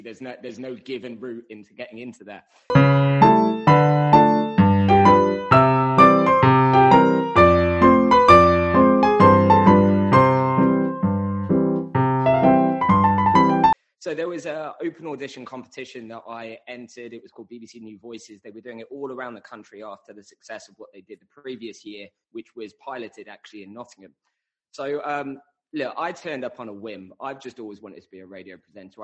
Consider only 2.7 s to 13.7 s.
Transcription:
X:1
M:4/4
L:1/16
Q:"Swing" 1/4=130
K:C
V:1 name="Grand piano"
[Bb]4 [Aa]4 [Bb]4 [Aa]4 | z2 [Gg]2 [Bb]4 [ee']4 [dd']2 [cc']2 | z2 [Gg]2 [_B_b]4 [dd']4 [cc']2 [=B=b]2 | [dd']4 [cc']2 [_A_a]2 [cc']2 [=A=a]2 [Bb]4 |
[cc']12 z4 | z2 e f [ceg]3 b c' a b a b g a2 |]
V:2 name="Grand piano" clef=bass
^C,4 [G,A,E]4 D,4 [F,A,D]4 | G,,4 [F,G,D]4 C,4 [E,G,C]4 | C,4 [E,G,C]4 F,,4 [F,A,C]4 | F,,4 [F,_A,C]4 [G,,E,G,C]4 [G,,F,G,D]4 |
C,4 [E,G,C]4 G,,4 [E,G,C]4 | C,4 [E,G,C]4 G,,4 [E,G,C]4 |]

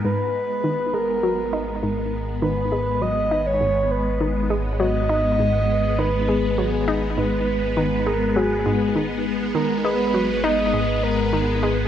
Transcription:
X:1
M:4/4
L:1/16
Q:1/4=101
K:G#m
V:1 name="Soft synth lead"
B6 A8 z2 | B4 d3 c3 B4 z2 | d8 B4 G3 z | B6 A2 G6 z2 |
A2 B4 d4 A4 z2 |]
V:2 name="String machine"
[G,B,]16- | [G,B,]16- | [G,B,]16- | [G,B,]16- |
[G,B,]16 |]
V:3 name="Synth arpeggio sound" clef=bass
G,,2 z2 D,2 G,2 F,2 D2 G,,2 z2 | D,2 G,2 F,2 D2 G,,2 z2 D,2 G,2 | F,2 D2 G,,2 z2 D,2 G,2 F,2 D2 | G,,2 z2 D,2 G,2 F,2 G,,2 D,2 z2 |
D,2 G,2 F,2 D2 G,,2 z2 D,2 G,2 |]
V:4 name="Synth drone" clef=bass
G,,,16- | G,,,16- | G,,,16- | G,,,16 |
G,,,16 |]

